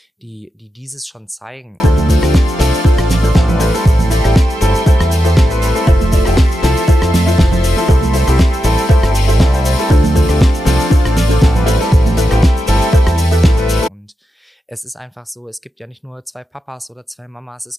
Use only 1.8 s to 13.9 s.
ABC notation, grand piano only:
X:1
M:4/4
L:1/16
Q:"Swing 16ths" 1/4=119
K:Am
V:1 name="Grand piano"
[F,A,CDA]3 [F,A,CDG]3 [F,A,CDA] z [F,A,CDA]2 z2 [F,A,CDA] [G,A,CEB]2 [G,A,CEA] | [G,A,CEA]3 [G,A,CEG]3 [G,A,CEA] z [G,A,CEA]2 z2 [G,A,CEA] [G,A,CEB]2 [G,A,CEA] | [F,A,CAe]3 [F,A,CGe]3 [F,A,CEA] z [F,A,CEA]2 z2 [F,A,CEA] [F,A,CEc]2 [F,A,CEA] | [G,A,CEA]3 [G,A,CEG]3 [G,A,CEA] z [G,A,CEA]2 z2 [G,A,CEA] [G,A,CEc]2 [G,A,CEA] |
[F,A,CDA]3 [F,A,CDG]3 [F,A,CDA] z [A,CDA]2 z2 [F,A,CDA] [G,A,CEB]2 [G,A,CEA] | [G,A,CEA]3 [G,A,CEG]3 [G,A,CEA] z [G,A,CEA]2 z2 [G,A,CEA] [G,A,CEB]2 [G,A,CEA] |]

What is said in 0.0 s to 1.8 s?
die, die dieses schon zeigen.